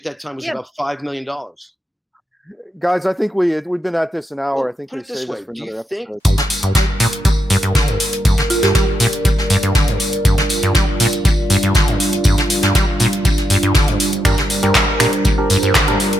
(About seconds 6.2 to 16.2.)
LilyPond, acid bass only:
\new Staff \with { instrumentName = "Acid bass" } { \clef bass \time 4/4 \key g \minor \tempo 4 = 120 g,16 d16 r16 g,16 g16 r16 bes,16 r16 g16 r16 g,16 g,16 d16 g,16 r8 | g,16 d16 r16 g,16 g16 r16 bes,16 r16 g16 r16 g,16 g,16 d16 g,16 r8 | g,16 d16 r16 g,16 g16 r16 bes,16 r16 g16 r16 g,16 g,16 d16 g,16 r8 | g,16 d16 r16 g,16 g16 r16 bes,16 r16 g16 r16 g,16 g,16 d16 g,16 r8 |
g,16 d16 r16 g,16 g16 r16 bes,16 r16 g16 r16 g,16 g,16 d16 g,16 r8 | }